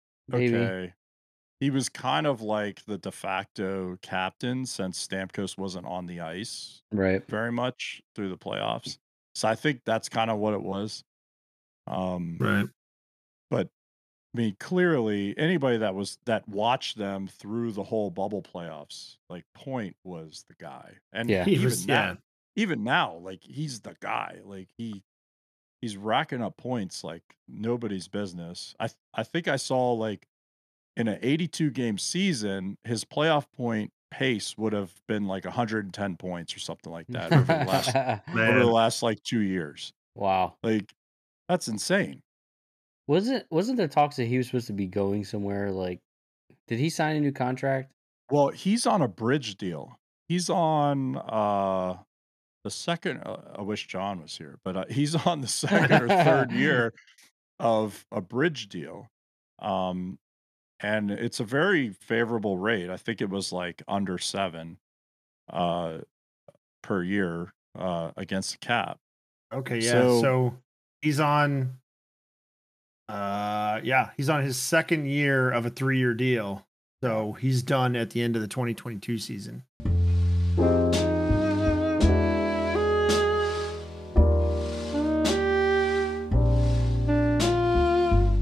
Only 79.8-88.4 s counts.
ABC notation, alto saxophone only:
X:1
M:4/4
L:1/8
Q:"Swing" 1/4=56
K:Eb
V:1 name="Alto saxophone"
z C E2 =E ^G2 z | z E G2 z D F2 |]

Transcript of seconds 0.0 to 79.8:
maybe. Okay. He was kind of like the de facto captain since Stamkos wasn't on the ice. Right. very much through the playoffs. So I think that's kind of what it was. Um, right. but I mean, clearly, anybody that was that watched them through the whole bubble playoffs, like Point was the guy, and Yeah. He even was now, yeah. even now, like he's the guy. Like he he's racking up points like nobody's business. I I think I saw like in an 82 game season, his playoff point pace would have been like 110 points or something like that over the last over the last like two years. wow. Like that's insane. Wasn't wasn't there talks that he was supposed to be going somewhere? Like, did he sign a new contract? Well, he's on a bridge deal. He's on uh the second. Uh, I wish John was here, but uh, he's on the second or third year of a bridge deal. Um, and it's a very favorable rate. I think it was like under seven uh per year uh against the cap. Okay, yeah. So- So, he's on uh yeah, he's on his second year of a 3-year deal. So he's done at the end of the 2022 season